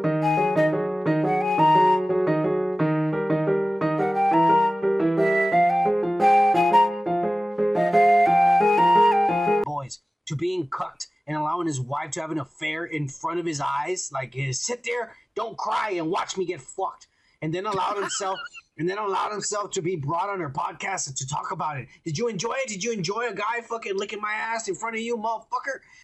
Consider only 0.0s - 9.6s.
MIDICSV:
0, 0, Header, 1, 3, 480
1, 0, Start_track
1, 0, Tempo, 342075
1, 297, Time_signature, 4, 2, 24, 8
1, 13523, End_track
2, 0, Start_track
2, 0, Title_t, "Flute"
2, 0, Program_c, 0, 73
2, 311, Note_on_c, 0, 80, 89
2, 751, Note_off_c, 0, 80, 0
2, 789, Note_on_c, 0, 75, 82
2, 930, Note_off_c, 0, 75, 0
2, 1742, Note_on_c, 0, 78, 74
2, 1975, Note_on_c, 0, 80, 91
2, 1996, Note_off_c, 0, 78, 0
2, 2228, Note_on_c, 0, 82, 86
2, 2249, Note_off_c, 0, 80, 0
2, 2704, Note_off_c, 0, 82, 0
2, 5586, Note_on_c, 0, 78, 81
2, 5802, Note_off_c, 0, 78, 0
2, 5811, Note_on_c, 0, 79, 82
2, 6073, Note_on_c, 0, 82, 79
2, 6095, Note_off_c, 0, 79, 0
2, 6548, Note_off_c, 0, 82, 0
2, 7266, Note_on_c, 0, 76, 93
2, 7753, Note_on_c, 0, 77, 82
2, 7774, Note_off_c, 0, 76, 0
2, 7988, Note_on_c, 0, 79, 77
2, 8009, Note_off_c, 0, 77, 0
2, 8225, Note_off_c, 0, 79, 0
2, 8703, Note_on_c, 0, 79, 91
2, 9149, Note_off_c, 0, 79, 0
2, 9185, Note_on_c, 0, 80, 96
2, 9406, Note_off_c, 0, 80, 0
2, 9432, Note_on_c, 0, 82, 93
2, 9572, Note_off_c, 0, 82, 0
2, 10876, Note_on_c, 0, 75, 91
2, 11091, Note_off_c, 0, 75, 0
2, 11107, Note_on_c, 0, 77, 90
2, 11584, Note_on_c, 0, 79, 92
2, 11605, Note_off_c, 0, 77, 0
2, 12069, Note_on_c, 0, 80, 93
2, 12090, Note_off_c, 0, 79, 0
2, 12313, Note_on_c, 0, 82, 84
2, 12334, Note_off_c, 0, 80, 0
2, 12788, Note_on_c, 0, 79, 82
2, 12809, Note_off_c, 0, 82, 0
2, 13022, Note_on_c, 0, 80, 78
2, 13043, Note_off_c, 0, 79, 0
2, 13485, Note_off_c, 0, 80, 0
2, 13523, End_track
3, 0, Start_track
3, 0, Title_t, "Grand piano"
3, 0, Program_c, 1, 0
3, 52, Note_on_c, 1, 51, 87
3, 57, Note_on_c, 1, 63, 78
3, 58, Note_on_c, 1, 75, 83
3, 448, Note_off_c, 1, 51, 0
3, 451, Note_off_c, 1, 63, 0
3, 452, Note_off_c, 1, 75, 0
3, 521, Note_on_c, 1, 54, 76
3, 521, Note_on_c, 1, 66, 79
3, 527, Note_on_c, 1, 68, 82
3, 725, Note_off_c, 1, 54, 0
3, 725, Note_off_c, 1, 66, 0
3, 728, Note_off_c, 1, 68, 0
3, 776, Note_on_c, 1, 51, 69
3, 777, Note_on_c, 1, 63, 79
3, 783, Note_on_c, 1, 75, 85
3, 974, Note_off_c, 1, 51, 0
3, 974, Note_off_c, 1, 63, 0
3, 978, Note_off_c, 1, 75, 0
3, 1017, Note_on_c, 1, 66, 75
3, 1018, Note_on_c, 1, 54, 79
3, 1026, Note_on_c, 1, 68, 76
3, 1411, Note_off_c, 1, 66, 0
3, 1412, Note_off_c, 1, 54, 0
3, 1417, Note_off_c, 1, 68, 0
3, 1480, Note_on_c, 1, 51, 84
3, 1490, Note_on_c, 1, 63, 90
3, 1497, Note_on_c, 1, 75, 94
3, 1685, Note_off_c, 1, 51, 0
3, 1691, Note_off_c, 1, 63, 0
3, 1695, Note_off_c, 1, 75, 0
3, 1731, Note_on_c, 1, 54, 73
3, 1738, Note_on_c, 1, 66, 68
3, 1748, Note_on_c, 1, 68, 73
3, 2128, Note_off_c, 1, 54, 0
3, 2132, Note_off_c, 1, 66, 0
3, 2138, Note_off_c, 1, 68, 0
3, 2215, Note_on_c, 1, 51, 74
3, 2217, Note_on_c, 1, 63, 81
3, 2222, Note_on_c, 1, 75, 82
3, 2413, Note_off_c, 1, 51, 0
3, 2415, Note_off_c, 1, 63, 0
3, 2418, Note_off_c, 1, 75, 0
3, 2452, Note_on_c, 1, 54, 74
3, 2453, Note_on_c, 1, 66, 79
3, 2456, Note_on_c, 1, 68, 79
3, 2849, Note_off_c, 1, 54, 0
3, 2849, Note_off_c, 1, 66, 0
3, 2851, Note_off_c, 1, 68, 0
3, 2935, Note_on_c, 1, 54, 75
3, 2947, Note_on_c, 1, 66, 80
3, 2950, Note_on_c, 1, 68, 73
3, 3134, Note_off_c, 1, 54, 0
3, 3141, Note_off_c, 1, 66, 0
3, 3143, Note_off_c, 1, 68, 0
3, 3179, Note_on_c, 1, 51, 76
3, 3185, Note_on_c, 1, 63, 89
3, 3187, Note_on_c, 1, 75, 87
3, 3376, Note_off_c, 1, 51, 0
3, 3380, Note_off_c, 1, 63, 0
3, 3381, Note_off_c, 1, 75, 0
3, 3422, Note_on_c, 1, 54, 73
3, 3426, Note_on_c, 1, 66, 75
3, 3426, Note_on_c, 1, 68, 81
3, 3815, Note_off_c, 1, 54, 0
3, 3818, Note_off_c, 1, 66, 0
3, 3818, Note_off_c, 1, 68, 0
3, 3916, Note_on_c, 1, 63, 87
3, 3920, Note_on_c, 1, 51, 94
3, 3926, Note_on_c, 1, 75, 80
3, 4304, Note_off_c, 1, 63, 0
3, 4306, Note_off_c, 1, 51, 0
3, 4309, Note_off_c, 1, 75, 0
3, 4383, Note_on_c, 1, 55, 75
3, 4387, Note_on_c, 1, 67, 80
3, 4389, Note_on_c, 1, 70, 83
3, 4579, Note_off_c, 1, 55, 0
3, 4581, Note_off_c, 1, 67, 0
3, 4582, Note_off_c, 1, 70, 0
3, 4626, Note_on_c, 1, 51, 80
3, 4629, Note_on_c, 1, 63, 86
3, 4631, Note_on_c, 1, 75, 81
3, 4821, Note_off_c, 1, 51, 0
3, 4823, Note_off_c, 1, 63, 0
3, 4824, Note_off_c, 1, 75, 0
3, 4866, Note_on_c, 1, 55, 78
3, 4868, Note_on_c, 1, 67, 77
3, 4873, Note_on_c, 1, 70, 75
3, 5258, Note_off_c, 1, 55, 0
3, 5259, Note_off_c, 1, 67, 0
3, 5262, Note_off_c, 1, 70, 0
3, 5345, Note_on_c, 1, 51, 77
3, 5347, Note_on_c, 1, 63, 89
3, 5353, Note_on_c, 1, 75, 94
3, 5541, Note_off_c, 1, 51, 0
3, 5542, Note_off_c, 1, 63, 0
3, 5545, Note_off_c, 1, 75, 0
3, 5592, Note_on_c, 1, 55, 72
3, 5597, Note_on_c, 1, 67, 70
3, 5598, Note_on_c, 1, 70, 73
3, 5981, Note_off_c, 1, 55, 0
3, 5984, Note_off_c, 1, 67, 0
3, 5985, Note_off_c, 1, 70, 0
3, 6048, Note_on_c, 1, 52, 86
3, 6055, Note_on_c, 1, 64, 77
3, 6057, Note_on_c, 1, 76, 72
3, 6250, Note_off_c, 1, 52, 0
3, 6254, Note_off_c, 1, 64, 0
3, 6256, Note_off_c, 1, 76, 0
3, 6291, Note_on_c, 1, 55, 75
3, 6303, Note_on_c, 1, 67, 78
3, 6305, Note_on_c, 1, 70, 83
3, 6689, Note_off_c, 1, 55, 0
3, 6696, Note_off_c, 1, 67, 0
3, 6697, Note_off_c, 1, 70, 0
3, 6769, Note_on_c, 1, 67, 72
3, 6770, Note_on_c, 1, 55, 74
3, 6781, Note_on_c, 1, 70, 75
3, 6971, Note_off_c, 1, 67, 0
3, 6972, Note_off_c, 1, 55, 0
3, 6978, Note_off_c, 1, 70, 0
3, 7008, Note_on_c, 1, 52, 89
3, 7015, Note_on_c, 1, 64, 88
3, 7017, Note_on_c, 1, 76, 81
3, 7210, Note_off_c, 1, 52, 0
3, 7214, Note_off_c, 1, 64, 0
3, 7215, Note_off_c, 1, 76, 0
3, 7251, Note_on_c, 1, 55, 75
3, 7257, Note_on_c, 1, 67, 77
3, 7268, Note_on_c, 1, 70, 70
3, 7649, Note_off_c, 1, 55, 0
3, 7652, Note_off_c, 1, 67, 0
3, 7659, Note_off_c, 1, 70, 0
3, 7740, Note_on_c, 1, 53, 84
3, 7741, Note_on_c, 1, 65, 79
3, 7749, Note_on_c, 1, 77, 89
3, 8134, Note_off_c, 1, 53, 0
3, 8135, Note_off_c, 1, 65, 0
3, 8140, Note_off_c, 1, 77, 0
3, 8211, Note_on_c, 1, 56, 79
3, 8213, Note_on_c, 1, 68, 76
3, 8216, Note_on_c, 1, 72, 70
3, 8412, Note_off_c, 1, 56, 0
3, 8413, Note_off_c, 1, 68, 0
3, 8415, Note_off_c, 1, 72, 0
3, 8455, Note_on_c, 1, 53, 70
3, 8461, Note_on_c, 1, 65, 76
3, 8464, Note_on_c, 1, 77, 80
3, 8655, Note_off_c, 1, 53, 0
3, 8658, Note_off_c, 1, 65, 0
3, 8660, Note_off_c, 1, 77, 0
3, 8694, Note_on_c, 1, 56, 80
3, 8696, Note_on_c, 1, 68, 80
3, 8697, Note_on_c, 1, 72, 78
3, 9090, Note_off_c, 1, 56, 0
3, 9092, Note_off_c, 1, 68, 0
3, 9092, Note_off_c, 1, 72, 0
3, 9176, Note_on_c, 1, 53, 81
3, 9178, Note_on_c, 1, 65, 87
3, 9188, Note_on_c, 1, 77, 93
3, 9375, Note_off_c, 1, 53, 0
3, 9376, Note_off_c, 1, 65, 0
3, 9382, Note_off_c, 1, 77, 0
3, 9407, Note_on_c, 1, 56, 70
3, 9411, Note_on_c, 1, 68, 77
3, 9426, Note_on_c, 1, 72, 71
3, 9806, Note_off_c, 1, 56, 0
3, 9809, Note_off_c, 1, 68, 0
3, 9817, Note_off_c, 1, 72, 0
3, 9904, Note_on_c, 1, 53, 78
3, 9911, Note_on_c, 1, 65, 81
3, 9912, Note_on_c, 1, 77, 82
3, 10099, Note_off_c, 1, 53, 0
3, 10103, Note_off_c, 1, 65, 0
3, 10104, Note_off_c, 1, 77, 0
3, 10141, Note_on_c, 1, 56, 76
3, 10145, Note_on_c, 1, 68, 77
3, 10148, Note_on_c, 1, 72, 77
3, 10534, Note_off_c, 1, 56, 0
3, 10536, Note_off_c, 1, 68, 0
3, 10538, Note_off_c, 1, 72, 0
3, 10637, Note_on_c, 1, 56, 82
3, 10639, Note_on_c, 1, 68, 74
3, 10644, Note_on_c, 1, 72, 75
3, 10827, Note_off_c, 1, 56, 0
3, 10828, Note_off_c, 1, 68, 0
3, 10831, Note_off_c, 1, 72, 0
3, 10874, Note_on_c, 1, 53, 88
3, 10886, Note_on_c, 1, 65, 78
3, 10890, Note_on_c, 1, 77, 77
3, 11065, Note_off_c, 1, 53, 0
3, 11072, Note_off_c, 1, 65, 0
3, 11074, Note_off_c, 1, 77, 0
3, 11126, Note_on_c, 1, 56, 80
3, 11128, Note_on_c, 1, 68, 85
3, 11135, Note_on_c, 1, 72, 78
3, 11508, Note_off_c, 1, 56, 0
3, 11509, Note_off_c, 1, 68, 0
3, 11513, Note_off_c, 1, 72, 0
3, 11600, Note_on_c, 1, 53, 85
3, 11600, Note_on_c, 1, 65, 93
3, 11605, Note_on_c, 1, 77, 87
3, 11984, Note_off_c, 1, 53, 0
3, 11984, Note_off_c, 1, 65, 0
3, 11987, Note_off_c, 1, 77, 0
3, 12069, Note_on_c, 1, 56, 85
3, 12076, Note_on_c, 1, 70, 75
3, 12078, Note_on_c, 1, 68, 73
3, 12261, Note_off_c, 1, 56, 0
3, 12265, Note_off_c, 1, 70, 0
3, 12266, Note_off_c, 1, 68, 0
3, 12314, Note_on_c, 1, 53, 82
3, 12317, Note_on_c, 1, 65, 81
3, 12319, Note_on_c, 1, 77, 76
3, 12504, Note_off_c, 1, 53, 0
3, 12506, Note_off_c, 1, 65, 0
3, 12507, Note_off_c, 1, 77, 0
3, 12559, Note_on_c, 1, 56, 77
3, 12563, Note_on_c, 1, 68, 79
3, 12567, Note_on_c, 1, 70, 82
3, 12942, Note_off_c, 1, 56, 0
3, 12945, Note_off_c, 1, 68, 0
3, 12948, Note_off_c, 1, 70, 0
3, 13029, Note_on_c, 1, 65, 83
3, 13030, Note_on_c, 1, 53, 87
3, 13034, Note_on_c, 1, 77, 86
3, 13220, Note_off_c, 1, 53, 0
3, 13220, Note_off_c, 1, 65, 0
3, 13223, Note_off_c, 1, 77, 0
3, 13283, Note_on_c, 1, 56, 77
3, 13285, Note_on_c, 1, 68, 77
3, 13293, Note_on_c, 1, 70, 74
3, 13523, Note_off_c, 1, 56, 0
3, 13523, Note_off_c, 1, 68, 0
3, 13523, Note_off_c, 1, 70, 0
3, 13523, End_track
0, 0, End_of_file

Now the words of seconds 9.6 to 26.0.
Boys to being cucked and allowing his wife to have an affair in front of his eyes. Like, sit there, don't cry, and watch me get fucked. And then allowed himself. And then allowed himself to be brought on her podcast and to talk about it. Did you enjoy it? Did you enjoy a guy fucking licking my ass in front of you, motherfucker?